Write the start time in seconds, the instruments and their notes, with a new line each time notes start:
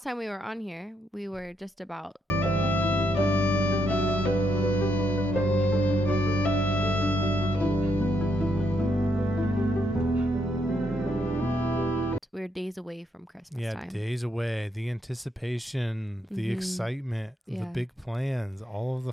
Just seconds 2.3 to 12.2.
Already playing: double bass G1, felt piano G2 E4 G4 B4 C5 D5, cello E3, ambient pad C4 G4 E5, violin D5
2.43 felt piano C5 E5, violin E5
2.63 synth pluck C4
2.81 synth pluck E4, felt piano E4
2.99 synth pluck E4
3.17 felt piano G2 D5, cello F#3, ambient pad D4 F#4 D5, synth pluck G4, violin D5
3.54 felt piano D4, synth pluck D5
3.72 synth pluck G4
3.89 felt piano F#4 E5, violin E5, synth pluck F#5
4.08 synth pluck D5
4.26 felt piano D4 B4, synth pluck G4, violin B4
4.62 felt piano B4
4.81 synth pluck G4
4.98 felt piano D4, synth pluck B4
5.18 synth pluck B4
5.35 double bass G1, felt piano G2 C5, synth pluck D4, violin C5
5.72 felt piano D4, synth pluck A4
5.90 synth pluck D4
6.08 felt piano F#4 D5, synth pluck C5, violin D5
6.27 synth pluck A4
6.45 felt piano D4 E5, synth pluck D4, violin E5
6.83 felt piano A4
7.02 synth pluck D4
7.20 felt piano D4, synth pluck F#4
7.42 synth pluck F#4
7.60 felt piano G2 B4, cello E3, ambient pad B3 G4 E5, synth pluck E4, violin B4
8.00 felt piano B3, synth pluck B4
8.21 synth pluck E4
8.40 felt piano E4, synth pluck E5
8.60 synth pluck B4
8.79 cello A3, felt piano B3, synth pluck E4
9.17 felt piano B4
9.38 synth pluck E4
9.56 felt piano B3, synth pluck G4
9.76 synth pluck G4
9.94 double bass E1, felt piano E2, cello B3, ambient pad E4 B4 E5
10.32 felt piano G3
10.69 felt piano F#3, cello C4
11.04 felt piano G3, cello D4, violin G4
11.41 felt piano B2, cello E4
11.78 felt piano G3
12.12 double bass G1, felt piano G2, cello D4, violin B4, ambient pad D5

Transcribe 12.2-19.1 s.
we were days away from Christmas yeah, time. days away. The anticipation, the Mhm. excitement, the big plans, all of the